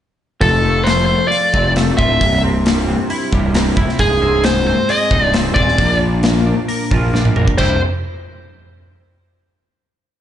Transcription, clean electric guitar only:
0.41 F2
0.65 A3
0.86 F3
1.09 A3
1.31 F4
1.53 C4
1.76 A3
1.99 F4
2.21 C2
2.43 C3
2.65 G2
2.88 C3
3.10 E4
3.32 G3
3.54 C3
3.77 E4
3.99 G#2
4.22 C4
4.44 G#3
4.67 C4
4.89 G#4
5.11 D#4
5.33 C4
5.56 G#4
5.78 A#2
6.01 D4
6.24 A#3
6.46 D4
6.68 A#4
6.91 F4
7.14 D4
7.36 A#4
7.58 C2 G2 C3 G3 E4

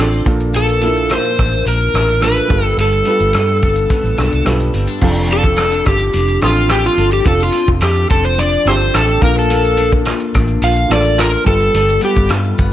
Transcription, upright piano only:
Already playing: F3
0.00 C4 D4 A4
0.25 F3 A#3 D4 A4
0.81 F3 A#3 D4 E4
2.21 F3 A#3 D4 A#4
2.48 G3 B3 F4 A4
3.06 G3 B3 F4 A4
4.45 G3 B3 F4 A4
5.01 F3 C4 D4 A4
6.42 F3 C4 D4 A4
7.25 F3 C4 D4 A4
8.65 F3 C4 D4 G4
9.22 F3 A#3 D4 A4
10.89 F3 A#3 D4 A4
11.45 G3 B3 F4 A4

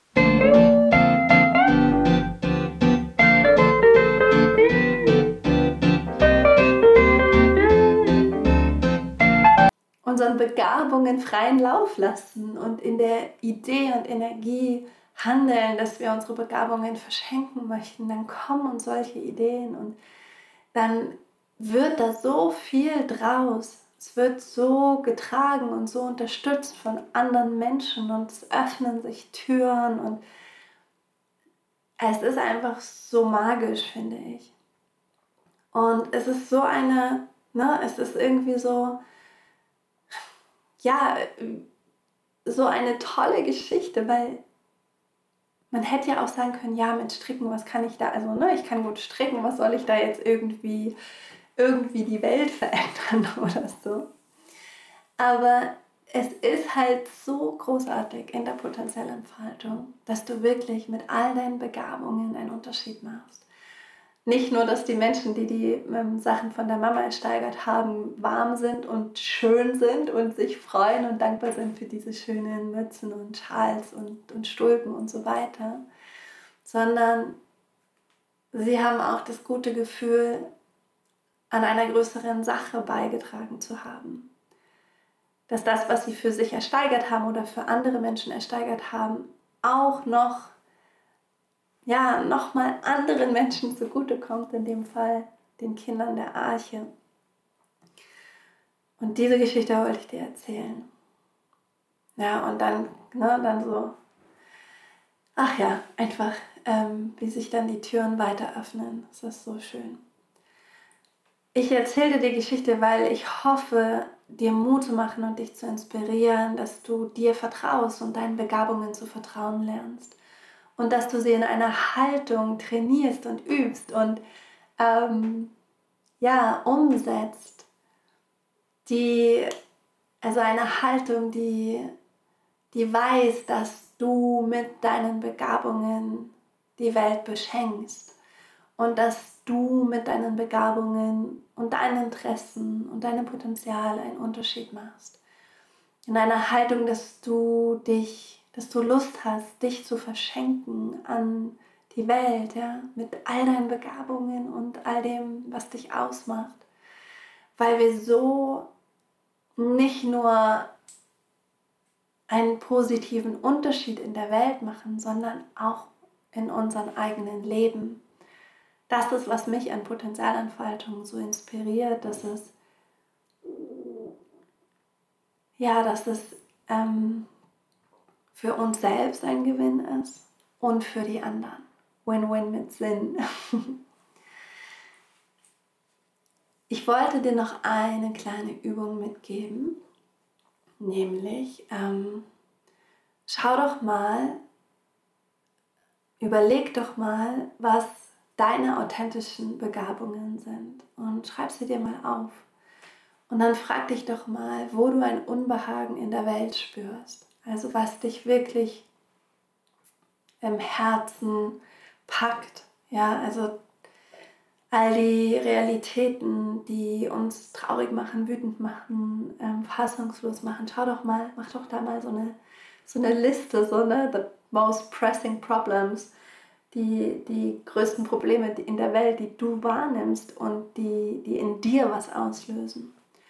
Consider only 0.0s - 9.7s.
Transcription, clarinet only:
0.16 A3
0.40 A#3
0.91 C4
1.30 C4
1.54 D4
3.20 C5
3.44 A#4
3.58 A4
3.83 G4
3.97 A4
4.20 A4
4.58 F4
5.10 D#4
6.21 C5
6.44 A#4
6.58 G4
6.82 F4
6.95 G4
7.19 G4
7.56 F4
8.09 D#4
9.20 A#4
9.44 F5
9.57 D5

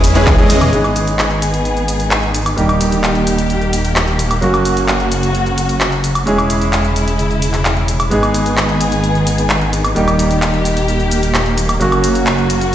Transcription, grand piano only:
Already playing: G#3 C#4 E4 G#4
0.14 G#3 C#4 E4 G#4
0.72 G#3 B3 D#4 G#4
2.56 G3 A#3 D#4 G4
4.41 F#3 A#3 C#4 F#4
6.26 G#3 C#4 E4 G#4
8.10 G#3 B3 D#4 G#4
9.95 G3 A#3 D#4 G4
11.80 F#3 A#3 C#4 F#4

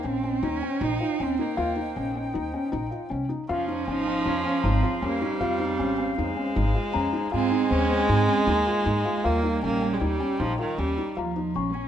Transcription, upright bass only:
0.05 A#1
0.43 D#2
0.81 A#1
1.20 D#2
1.58 D#2
1.97 A#1
2.35 D#2
2.73 A#1
3.11 C2
3.49 F2
3.88 G#1
4.26 F2
4.64 G#1
5.02 F2
5.41 F2
5.80 G#1
6.18 F2
6.56 G#1
6.95 F2
7.34 G#2
7.71 D#2
8.09 G#2
8.47 D#2
8.86 G#2
9.25 D#2
9.64 A#1
10.01 D#2
10.40 A#1
10.78 D#2
11.17 D#2
11.55 A#1

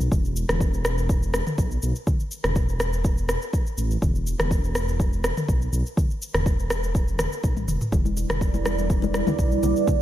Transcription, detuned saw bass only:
0.00 B1
0.12 E1
0.49 E1
1.58 B1
1.83 B1
2.44 E1
3.78 A1
4.02 E1
4.39 E1
5.48 B1
5.72 B1
6.34 E1
7.44 B1
7.56 A1
7.68 E1
7.92 E1
8.30 E1
9.39 B1
9.63 B1

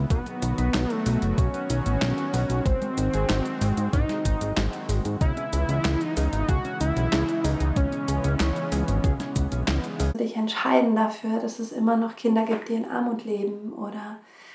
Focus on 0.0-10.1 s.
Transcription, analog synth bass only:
0.10 B1
0.43 B1
0.58 B1
0.74 B1
1.06 B1
1.22 F#1
1.38 B1
1.70 B1
1.86 A1
2.02 B1
2.34 B1
2.50 B1
2.66 G#1
2.98 G#1
3.14 G#1
3.29 G#1
3.61 G#1
3.77 G#2
3.93 G#1
4.25 G#1
4.41 G#1
4.57 G#1
4.89 G#1
5.05 G#2
5.21 C#2
5.53 C#2
5.69 C#2
5.85 C#2
6.17 C#2
6.33 G#1
6.49 C#2
6.81 C#2
6.97 B1
7.13 C#2
7.44 C#2
7.60 C#2
7.76 C#2
8.08 C#2
8.24 C#2
8.40 C#2
8.72 C#2
8.88 G#1
9.04 C#2
9.36 C#2
9.52 B1
9.68 C#2
10.00 C#2

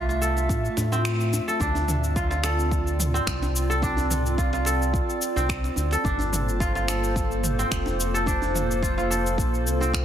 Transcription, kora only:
Already playing: C4 D4 A4
0.09 F4
0.22 A4
0.92 C4
1.48 A4
1.61 D4
2.16 F4
2.30 F4
2.44 A4
3.14 C4
3.70 A4
3.83 D4
4.38 F4
4.53 F4
4.66 A4
5.36 C4
5.92 A4
6.05 D4
6.60 F4
6.76 F4
6.88 A4
7.59 C4
8.14 A4
8.27 D4
8.83 F4
8.98 F4
9.10 A4
9.81 C4

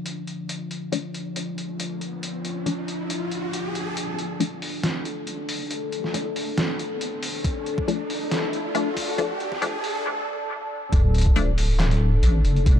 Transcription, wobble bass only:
3.96 D1
5.27 A1
5.49 F1
5.92 A1
6.14 C2
6.36 D1
8.10 D1
8.96 D1
9.18 D1
10.92 D1
12.23 A1
12.45 F1

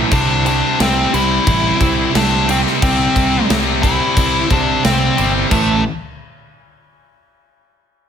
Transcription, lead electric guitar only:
0.13 D4
0.47 D4
0.82 C4
1.14 E4
2.17 D4
2.50 C4
2.83 C4
3.83 E4
4.52 D4
4.85 C4
5.51 A3

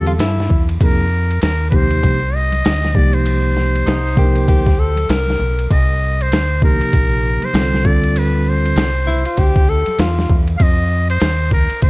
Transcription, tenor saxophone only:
0.07 F4
0.20 E4
3.86 D#4
4.18 G4
4.48 G4
4.79 A4
5.10 A#4
9.07 E4
9.26 F4
9.39 G4
9.69 A4
10.00 F4

